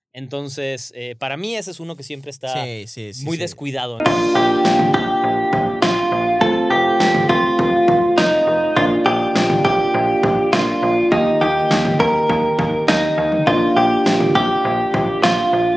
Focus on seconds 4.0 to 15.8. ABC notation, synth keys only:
X:1
M:4/4
L:1/8
Q:1/4=102
K:Bb
V:1 name="Synth keys"
[B,DF]8 | [A,CF]8 | [B,DF]6 [B,DF]2 | [B,EG]8 |
[B,DF]8 |]